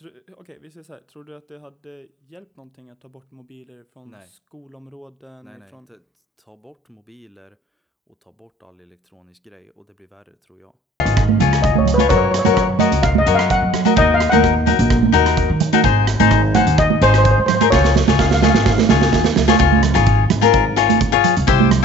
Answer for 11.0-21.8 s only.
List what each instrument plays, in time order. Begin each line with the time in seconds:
Already playing: cavaquinho F4 G#4 C#5, steel pan F5
11.05 upright bass G#1, closed hi-hat
11.17 kick, cross-stick, closed hi-hat
11.29 high conga
11.40 upright bass C#2, cavaquinho F4 G#4 C#5, closed hi-hat, low conga
11.53 cross-stick, closed hi-hat
11.62 steel pan D#5, kick, closed hi-hat
11.75 upright bass C#2, steel pan C#5, high conga
11.85 closed hi-hat, low conga
11.94 steel pan B4, high conga
11.99 cavaquinho F4 G#4 C#5, closed hi-hat
12.09 upright bass F#2, cavaquinho F#4 A#4 C#5, steel pan C#5, kick, closed hi-hat
12.17 steel pan C#5
12.24 steel pan C#5
12.31 steel pan C#5, cross-stick, closed hi-hat
12.39 steel pan C#5
12.45 upright bass F#2, cavaquinho F#4 A#4 C#5, steel pan C#5, closed hi-hat, high conga
12.54 steel pan C#5, kick, cross-stick, closed hi-hat
12.62 steel pan C#5
12.79 cavaquinho F#4 A#4 C#5, steel pan D#5, closed hi-hat, high conga, low conga
12.92 upright bass C#2, closed hi-hat
13.03 steel pan F5, kick, cross-stick, closed hi-hat
13.15 steel pan D#5, high conga
13.26 upright bass F#2, cavaquinho F#4 A#4 C#5, closed hi-hat
13.35 steel pan F5
13.39 cross-stick, closed hi-hat
13.50 steel pan F#5, kick, closed hi-hat
13.62 upright bass F#3
13.73 cross-stick, closed hi-hat, low conga
13.85 cavaquinho F#4 A#4 D#5, closed hi-hat, high conga
13.96 upright bass D#2, cavaquinho D#4 F#4 A#4, steel pan D#5, kick, closed hi-hat
14.14 steel pan F5
14.20 cross-stick, closed hi-hat
14.29 upright bass D#2, cavaquinho D#4 F#4 A#4, steel pan F#5, closed hi-hat, high conga
14.44 kick, cross-stick, closed hi-hat
14.66 cavaquinho D#4 F#4 A#4, closed hi-hat, high conga, low conga
14.79 upright bass A#1, closed hi-hat
14.90 kick, cross-stick, closed hi-hat
15.03 high conga
15.12 upright bass D#2, cavaquinho D#4 F#4 A#4, closed hi-hat
15.26 cross-stick, closed hi-hat
15.37 kick, closed hi-hat
15.50 upright bass D#3
15.60 closed hi-hat, low conga
15.73 cavaquinho D#4 F#4 A#4, closed hi-hat, high conga
15.83 upright bass G#1, cavaquinho D#4 G#4 C5, kick, closed hi-hat
16.07 cross-stick, closed hi-hat
16.20 upright bass G#1, cavaquinho D#4 G#4 C5, closed hi-hat, high conga
16.31 kick, cross-stick, closed hi-hat
16.54 cavaquinho D#4 G#4 C5, steel pan F#5, closed hi-hat, high conga, low conga
16.67 upright bass D#2, closed hi-hat
16.78 steel pan D#5, kick, cross-stick, closed hi-hat
16.90 high conga
17.01 upright bass G#1, cavaquinho D#4 G#4 C5, steel pan C5, closed hi-hat
17.10 steel pan C5
17.14 cross-stick, closed hi-hat
17.18 steel pan C5
17.24 steel pan C5, kick, closed hi-hat
17.31 steel pan C5
17.38 upright bass G#2, steel pan C5
17.46 steel pan C5, cross-stick, closed hi-hat, low conga
17.54 steel pan C5
17.61 cavaquinho D#4 G#4 A#4, closed hi-hat, high conga
17.70 upright bass C#2, cavaquinho F4 G#4 C#5, steel pan C#5, kick, snare
17.84 snare
17.96 snare, low conga
18.08 upright bass C#2, cavaquinho F4 G#4 C#5, snare, high conga
18.19 steel pan F5, kick, snare
18.27 steel pan F5
18.31 steel pan F5, snare
18.41 cavaquinho F4 G#4 C#5, steel pan F5, snare, high conga, low conga
18.50 steel pan F5
18.54 upright bass G#1, steel pan F5, snare
18.64 steel pan F5, kick, snare
18.72 steel pan F5
18.78 snare, high conga
18.89 upright bass C#2, cavaquinho F4 G#4 C#5, snare, low conga
19.02 snare
19.13 upright bass D#2, kick, snare
19.24 snare
19.36 upright bass C#2, snare, low conga
19.48 cavaquinho F4 G#4 C#5, snare, high conga
19.59 upright bass C#2, cavaquinho F4 G#4 C#5, kick, closed hi-hat
19.72 high conga
19.83 cross-stick, closed hi-hat, low conga
19.94 upright bass G#1, cavaquinho F4 G#4 C#5, cross-stick, closed hi-hat
20.06 kick, closed hi-hat
20.30 upright bass G#1, cross-stick, closed hi-hat, low conga
20.41 cavaquinho F4 G#4 A#4, closed hi-hat, high conga
20.53 kick, closed hi-hat
20.76 cavaquinho F4 G#4 C#5, cross-stick, closed hi-hat
20.90 closed hi-hat, high conga
21.01 kick, closed hi-hat
21.12 cavaquinho F4 G#4 C#5
21.24 closed hi-hat, low conga
21.37 upright bass C#2, closed hi-hat
21.47 upright bass C2, cavaquinho E4 G4 C5, kick, closed hi-hat
21.60 high conga
21.71 cross-stick, closed hi-hat, low conga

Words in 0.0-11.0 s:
okej vi säger så här, tror du att det hade hjälpt någonting att ta bort mobiler från Nej. skolområden? nej, nej, ta- bort mobiler och ta bort all elektronisk grej och det blir värre tror jag.